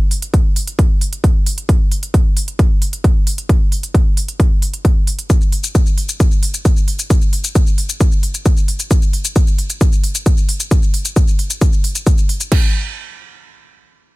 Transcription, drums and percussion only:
0.11 open hi-hat
0.22 closed hi-hat
0.34 kick, closed hi-hat
0.56 open hi-hat
0.67 closed hi-hat
0.79 kick, closed hi-hat
1.01 open hi-hat
1.13 closed hi-hat
1.24 kick, closed hi-hat
1.46 open hi-hat
1.58 closed hi-hat
1.69 kick, closed hi-hat
1.92 open hi-hat
2.03 closed hi-hat
2.14 kick, closed hi-hat
2.37 open hi-hat
2.48 closed hi-hat
2.59 kick, closed hi-hat
2.82 open hi-hat
2.93 closed hi-hat
3.04 kick, closed hi-hat
3.27 open hi-hat
3.38 closed hi-hat
3.49 kick, closed hi-hat
3.72 open hi-hat
3.83 closed hi-hat
3.95 kick, closed hi-hat
4.17 open hi-hat
4.28 closed hi-hat
4.40 kick, closed hi-hat
4.62 open hi-hat
4.74 closed hi-hat
4.85 kick, closed hi-hat
5.07 open hi-hat
5.19 closed hi-hat
5.30 kick, closed hi-hat, shaker
5.41 shaker
5.52 open hi-hat
5.64 closed hi-hat, shaker
5.75 kick, closed hi-hat, shaker
5.86 shaker
5.98 open hi-hat
6.09 closed hi-hat, shaker
6.20 kick, closed hi-hat, shaker
6.31 shaker
6.43 open hi-hat
6.54 closed hi-hat, shaker
6.65 kick, closed hi-hat, shaker
6.77 shaker
6.88 open hi-hat
6.99 closed hi-hat, shaker
7.10 kick, closed hi-hat, shaker
7.22 shaker
7.33 open hi-hat
7.44 closed hi-hat, shaker
7.55 kick, closed hi-hat, shaker
7.67 shaker
7.78 open hi-hat
7.89 closed hi-hat, shaker
8.01 kick, closed hi-hat, shaker
8.12 shaker
8.23 open hi-hat
8.34 closed hi-hat, shaker
8.46 kick, closed hi-hat, shaker
8.57 shaker
8.68 open hi-hat
8.80 closed hi-hat, shaker
8.91 kick, closed hi-hat, shaker
9.02 shaker
9.13 open hi-hat
9.25 closed hi-hat, shaker
9.36 kick, closed hi-hat, shaker
9.47 shaker
9.58 open hi-hat
9.70 closed hi-hat, shaker
9.81 kick, closed hi-hat, shaker
9.92 shaker
10.04 open hi-hat
10.15 closed hi-hat, shaker
10.26 kick, closed hi-hat, shaker
10.37 shaker
10.49 open hi-hat
10.60 closed hi-hat, shaker
10.71 kick, closed hi-hat, shaker
10.83 shaker
10.94 open hi-hat
11.05 closed hi-hat, shaker
11.16 kick, closed hi-hat, shaker
11.28 shaker
11.39 open hi-hat
11.50 closed hi-hat, shaker
11.61 kick, closed hi-hat, shaker
11.73 shaker
11.84 open hi-hat
11.95 closed hi-hat, shaker
12.07 kick, closed hi-hat, shaker
12.18 shaker
12.29 open hi-hat
12.40 closed hi-hat, shaker
12.52 kick, crash

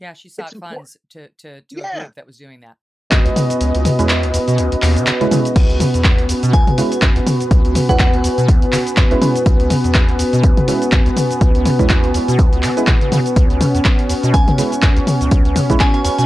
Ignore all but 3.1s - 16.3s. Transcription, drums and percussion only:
3.11 kick, clap, closed hi-hat, shaker
3.26 closed hi-hat
3.36 open hi-hat, mid tom, shaker
3.50 closed hi-hat, shaker
3.61 closed hi-hat, shaker
3.75 closed hi-hat
3.85 open hi-hat, mid tom, shaker
3.99 closed hi-hat, shaker
4.09 clap, closed hi-hat, shaker
4.23 closed hi-hat
4.34 open hi-hat, shaker
4.48 closed hi-hat, shaker
4.58 closed hi-hat, shaker
4.72 closed hi-hat
4.82 clap, open hi-hat, shaker
4.96 closed hi-hat, shaker
5.07 clap, closed hi-hat, shaker
5.21 closed hi-hat
5.31 open hi-hat, mid tom, shaker
5.45 closed hi-hat, shaker
5.56 kick, closed hi-hat, crash, shaker
5.70 closed hi-hat
5.80 open hi-hat, mid tom, shaker
5.94 closed hi-hat, shaker
6.04 kick, clap, closed hi-hat, shaker
6.18 closed hi-hat
6.29 open hi-hat, shaker
6.43 closed hi-hat, shaker
6.53 kick, closed hi-hat, shaker
6.67 closed hi-hat, mid tom
6.78 open hi-hat, shaker
6.92 closed hi-hat, shaker
7.02 kick, clap, closed hi-hat, shaker
7.16 closed hi-hat
7.27 open hi-hat, mid tom, shaker
7.40 closed hi-hat, shaker
7.51 kick, closed hi-hat, shaker
7.65 closed hi-hat
7.75 open hi-hat, mid tom, shaker
7.89 kick, closed hi-hat, shaker
7.99 kick, clap, closed hi-hat, shaker
8.14 closed hi-hat
8.24 open hi-hat, shaker
8.38 closed hi-hat, shaker
8.48 kick, closed hi-hat, shaker
8.62 closed hi-hat
8.72 clap, open hi-hat, shaker
8.87 closed hi-hat, shaker
8.97 kick, clap, closed hi-hat, shaker
9.11 closed hi-hat
9.22 open hi-hat, mid tom, shaker
9.36 closed hi-hat, shaker
9.46 kick, closed hi-hat, shaker
9.60 closed hi-hat
9.70 open hi-hat, mid tom, shaker
9.84 closed hi-hat, shaker
9.94 kick, clap, closed hi-hat, shaker
10.09 closed hi-hat
10.19 open hi-hat, shaker
10.33 closed hi-hat, shaker
10.44 kick, closed hi-hat, shaker
10.57 closed hi-hat, mid tom
10.68 open hi-hat, shaker
10.82 closed hi-hat, shaker
10.92 kick, clap, closed hi-hat, shaker
11.06 closed hi-hat
11.17 open hi-hat, mid tom, shaker
11.31 closed hi-hat, shaker
11.41 kick, closed hi-hat, shaker
11.55 closed hi-hat
11.65 open hi-hat, mid tom, shaker
11.79 kick, closed hi-hat, shaker
11.89 kick, clap, closed hi-hat, shaker
12.04 closed hi-hat
12.14 open hi-hat, shaker
12.28 closed hi-hat, shaker
12.39 kick, closed hi-hat, shaker
12.53 closed hi-hat
12.63 clap, open hi-hat, shaker
12.77 closed hi-hat, shaker
12.87 kick, clap, closed hi-hat, shaker
13.01 closed hi-hat
13.12 open hi-hat, mid tom, shaker
13.26 closed hi-hat, shaker
13.36 kick, closed hi-hat, shaker
13.50 closed hi-hat
13.61 open hi-hat, mid tom, shaker
13.75 closed hi-hat, shaker
13.85 kick, clap, closed hi-hat, shaker
13.99 closed hi-hat
14.09 open hi-hat, shaker
14.23 closed hi-hat, shaker
14.34 kick, closed hi-hat, shaker
14.48 closed hi-hat, mid tom
14.58 open hi-hat, shaker
14.72 closed hi-hat, shaker
14.82 kick, clap, closed hi-hat, shaker
14.97 closed hi-hat
15.07 open hi-hat, mid tom, shaker
15.21 closed hi-hat, shaker
15.31 kick, closed hi-hat, shaker
15.45 closed hi-hat
15.56 open hi-hat, mid tom, shaker
15.70 kick, closed hi-hat, shaker
15.80 kick, clap, closed hi-hat, shaker
15.94 closed hi-hat
16.05 open hi-hat, shaker
16.18 closed hi-hat, shaker

